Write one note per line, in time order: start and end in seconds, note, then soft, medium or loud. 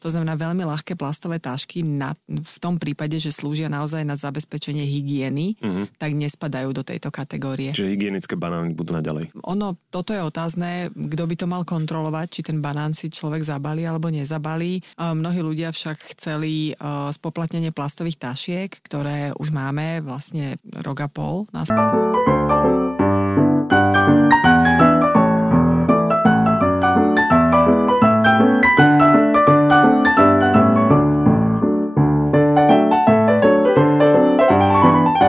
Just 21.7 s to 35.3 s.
21.70 21.86 A2 medium
21.77 22.11 D5 soft
21.77 22.11 A5 soft
21.77 22.13 D6 medium
21.92 22.12 F#3 soft
21.92 22.12 A3 soft
21.92 22.12 A4 soft
22.14 22.28 B4 soft
22.14 22.27 B5 medium
22.26 22.57 D2 medium
22.26 22.48 C5 soft
22.26 22.49 C6 medium
22.49 23.54 D5 medium
22.49 23.54 A5 medium
22.49 23.57 D6 medium
22.63 22.83 F#3 soft
22.63 22.83 C4 soft
22.63 22.84 A4 soft
22.99 23.30 G2 medium
23.37 23.56 D3 soft
23.37 23.57 B3 soft
23.37 23.57 E4 soft
23.70 24.02 G2 medium
23.70 23.92 F#5 medium
23.70 23.93 F#6 medium
23.94 24.28 G5 medium
23.94 24.28 D6 medium
23.94 24.30 G6 medium
24.07 24.27 D3 soft
24.07 24.27 A#3 soft
24.07 24.27 D4 medium
24.31 24.44 A#5 medium
24.31 24.44 A#6 medium
24.44 24.74 E2 medium
24.44 24.65 F#5 medium
24.44 24.66 F#6 loud
24.65 24.79 G#5 medium
24.65 24.79 G#6 medium
24.79 24.99 E3 soft
24.79 24.99 B3 soft
24.79 25.00 D4 soft
24.79 25.01 E5 medium
24.79 25.02 E6 medium
25.01 25.15 D5 medium
25.01 25.15 D6 medium
25.14 25.44 A1 soft
25.14 25.44 A2 medium
25.14 25.83 C#5 medium
25.14 25.83 A5 medium
25.14 25.87 C#6 medium
25.51 25.80 E1 medium
25.51 25.80 E2 medium
25.88 26.08 E3 soft
25.88 26.08 A3 soft
25.88 26.08 E4 soft
25.88 26.09 D5 soft
25.88 26.10 D6 medium
26.10 26.22 E5 medium
26.10 26.23 E6 medium
26.25 26.53 A1 soft
26.25 26.53 A2 medium
26.25 26.45 F#5 medium
26.25 26.46 F#6 medium
26.46 26.58 E5 soft
26.46 26.59 E6 medium
26.61 26.91 F#2 soft
26.61 26.81 D5 medium
26.61 26.82 D6 medium
26.82 27.16 F#5 medium
26.82 27.16 D6 medium
26.82 27.17 F#6 medium
26.95 27.15 F#3 soft
26.95 27.15 A3 soft
26.95 27.16 D4 soft
27.17 27.30 A5 medium
27.17 27.30 A6 medium
27.30 27.61 E2 medium
27.30 27.52 E5 medium
27.30 27.53 E6 medium
27.52 27.87 D5 medium
27.52 27.86 B5 medium
27.52 27.89 D6 medium
27.66 27.86 G#3 soft
27.66 27.86 B3 soft
27.66 27.87 E4 soft
27.88 28.02 B4 medium
27.88 28.02 B5 medium
28.02 28.33 A2 medium
28.02 28.24 E5 medium
28.02 28.24 E6 medium
28.24 28.59 G5 medium
28.24 28.59 E6 medium
28.24 28.60 G6 loud
28.39 28.59 A3 soft
28.39 28.59 B3 medium
28.39 28.59 C#4 medium
28.63 28.75 B5 medium
28.63 28.75 B6 loud
28.77 29.07 D3 medium
28.77 28.98 F#5 medium
28.77 28.98 F#6 loud
29.00 29.33 E5 medium
29.00 29.34 E6 loud
29.14 29.33 A3 soft
29.14 29.33 D4 medium
29.34 29.46 D5 medium
29.34 29.45 D6 loud
29.47 29.77 D3 medium
29.47 29.68 D5 medium
29.47 29.69 D6 medium
29.70 30.03 F#5 medium
29.70 30.04 D6 medium
29.70 30.05 F#6 loud
29.83 30.03 A3 soft
29.83 30.03 C4 soft
29.83 30.03 D4 soft
30.05 30.18 A5 medium
30.05 30.18 A6 medium
30.17 30.48 G2 medium
30.17 30.38 G3 soft
30.17 30.37 B3 soft
30.17 30.38 D4 soft
30.17 30.39 E5 medium
30.17 30.40 E6 loud
30.41 30.54 F#5 medium
30.41 30.54 F#6 medium
30.54 30.85 A2 medium
30.54 30.74 G3 soft
30.54 30.75 B3 soft
30.54 30.75 C#4 soft
30.54 30.76 E5 medium
30.54 30.76 E6 medium
30.76 30.89 C#5 soft
30.76 30.90 C#6 medium
30.90 31.19 D2 soft
30.90 31.19 D3 soft
30.90 32.17 D5 soft
30.90 32.17 A5 soft
30.90 32.20 D6 medium
31.26 31.54 A1 medium
31.26 31.55 A2 medium
31.62 31.81 F#3 soft
31.62 31.82 A3 soft
31.62 31.82 D4 soft
31.96 32.26 D2 medium
31.96 32.26 D3 soft
32.33 32.64 D3 medium
32.33 32.55 A4 soft
32.33 32.56 D5 medium
32.56 32.69 D5 medium
32.56 32.70 F#5 medium
32.69 32.89 F#3 soft
32.69 32.89 A3 soft
32.69 32.90 D4 soft
32.69 32.91 E5 medium
32.69 32.92 G5 medium
32.91 33.05 F#5 medium
32.91 33.05 A5 medium
33.07 33.37 A2 medium
33.07 33.28 A4 medium
33.07 33.29 E5 medium
33.28 33.41 B4 soft
33.28 33.41 D5 medium
33.42 33.62 F#3 soft
33.42 33.62 A3 soft
33.42 33.63 D4 soft
33.42 33.63 A4 medium
33.42 33.64 C#5 medium
33.65 33.78 G4 medium
33.65 33.78 B4 medium
33.76 34.07 D3 medium
33.76 33.98 A4 medium
33.76 33.99 C5 medium
34.00 34.36 A4 medium
34.00 34.37 D5 medium
34.14 34.34 F#3 soft
34.14 34.34 C4 soft
34.14 34.34 D4 medium
34.39 34.48 C5 medium
34.39 34.48 E5 medium
34.48 34.80 G2 medium
34.48 34.59 F#5 medium
34.60 34.70 G5 medium
34.70 34.76 A5 medium
34.74 34.80 C#6 medium
34.82 35.04 E3 medium
34.82 35.04 B3 medium
34.82 35.04 D4 soft
34.82 34.87 B5 medium
34.82 34.95 C#6 medium
34.94 35.06 B5 medium
35.06 35.14 A5 medium
35.15 35.22 G5 medium
35.21 35.28 G2 medium
35.21 35.28 D5 medium
35.21 35.28 F#5 medium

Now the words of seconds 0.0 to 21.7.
To znamená veľmi ľahké plastové tášky na, v tom prípade, že slúžia naozaj na zabezpečenie hygieny, uh-huh. tak nespadajú do tejto kategórie. Čiže hygienické banány budú naďalej. Ono, toto je otázne, kto by to mal kontrolovať, či ten banán si človek zabalí alebo nezabalí. Mnohí ľudia však chceli spoplatnenie plastových tašiek, ktoré už máme vlastne rok a pol bol na mhm.